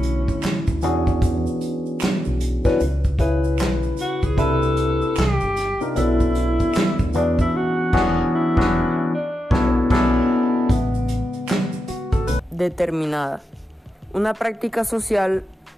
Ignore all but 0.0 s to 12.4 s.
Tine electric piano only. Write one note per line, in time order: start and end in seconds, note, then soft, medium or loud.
0.00 0.66 B2 medium
0.00 0.67 D3 medium
0.00 0.67 A3 medium
0.00 0.67 C#4 medium
0.00 0.67 E4 medium
0.82 2.16 E3 medium
0.82 2.16 B3 medium
0.82 2.16 C#4 medium
0.82 2.16 D4 medium
0.82 2.17 F#4 medium
0.82 2.17 G#4 medium
2.65 2.80 E3 medium
2.65 2.80 B3 medium
2.65 2.80 C#4 medium
2.65 2.80 D4 medium
2.65 2.80 F#4 medium
2.65 2.81 B4 medium
3.19 4.22 C#3 medium
3.19 4.22 C#4 medium
3.19 4.22 E4 medium
3.19 4.22 G#4 medium
3.19 4.23 B4 loud
4.37 5.16 C3 medium
4.37 5.17 C4 medium
4.37 5.17 D4 medium
4.37 5.17 E4 medium
4.37 5.17 B4 loud
5.81 5.96 C3 medium
5.81 5.96 C4 medium
5.81 5.95 D4 medium
5.81 5.96 D#4 medium
5.81 5.96 F4 medium
5.81 5.96 A#4 medium
5.95 6.98 B2 medium
5.95 6.98 B3 medium
5.95 6.98 C#4 medium
5.95 6.98 D4 medium
5.95 6.98 E4 medium
5.95 6.99 A4 medium
7.14 7.54 E3 medium
7.14 7.54 B3 medium
7.14 7.54 C#4 medium
7.14 7.54 D4 medium
7.14 7.54 F#4 medium
7.14 7.54 G#4 medium
7.93 8.22 E3 medium
7.93 8.22 B3 medium
7.93 8.22 C#4 loud
7.93 8.22 D4 medium
7.93 8.22 F#4 loud
7.93 8.22 G#4 medium
8.57 8.82 E3 medium
8.57 8.82 B3 medium
8.57 8.82 C#4 medium
8.57 8.83 D4 medium
8.57 8.83 F#4 medium
8.57 8.83 B4 medium
9.50 9.79 B2 medium
9.50 9.79 B3 medium
9.50 9.80 D4 loud
9.50 9.80 E4 medium
9.50 9.80 A4 medium
9.50 9.79 C#5 medium
9.90 10.19 B2 loud
9.90 10.19 B3 loud
9.90 10.19 C#4 loud
9.90 10.19 D4 loud
9.90 10.20 E4 medium
9.90 10.20 A4 medium
10.69 11.25 C#3 soft
10.69 11.26 G#3 soft
10.69 11.26 B3 medium
11.88 12.11 F#4 medium
12.13 12.26 A4 medium
12.27 12.39 D3 medium
12.27 12.39 A3 soft
12.27 12.39 C#4 medium
12.27 12.39 B4 medium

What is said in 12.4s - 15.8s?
determinada. Una práctica social